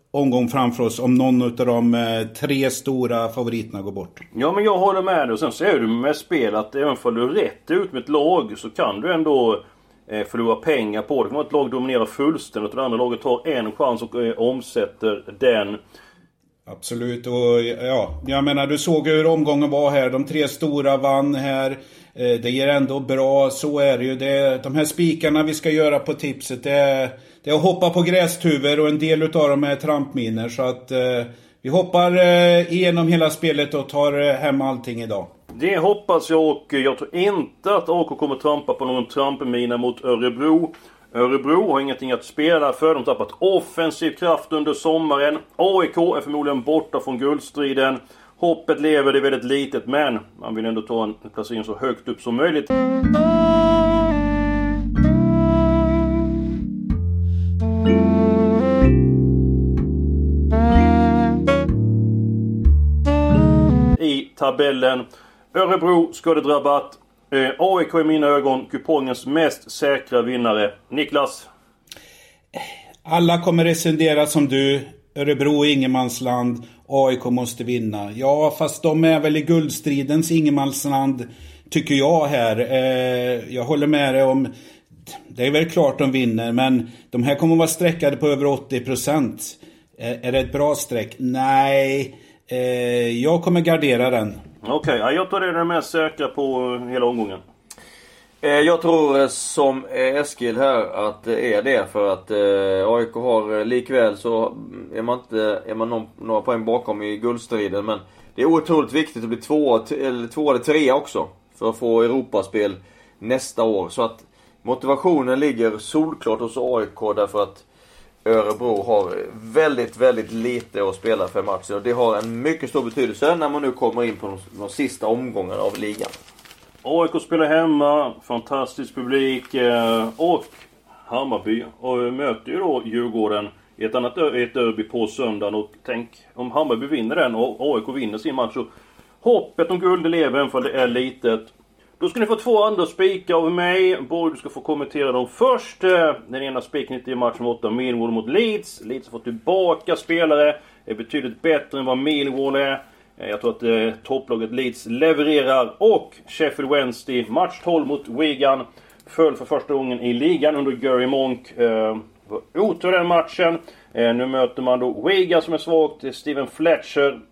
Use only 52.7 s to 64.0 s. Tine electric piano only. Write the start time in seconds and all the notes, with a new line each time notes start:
Already playing: F#3 A3 A#3 C4
53.04 F3 A3 A#3 D4
54.95 E3 G3 A#3 D4
57.85 G3 C4 E4 A4
57.90 F4
58.81 C4 D4 F4 G4
60.70 F#3 A#4
60.75 C#4 D#4
60.81 F4
63.30 C3 D3 F#3 A3
63.35 G#4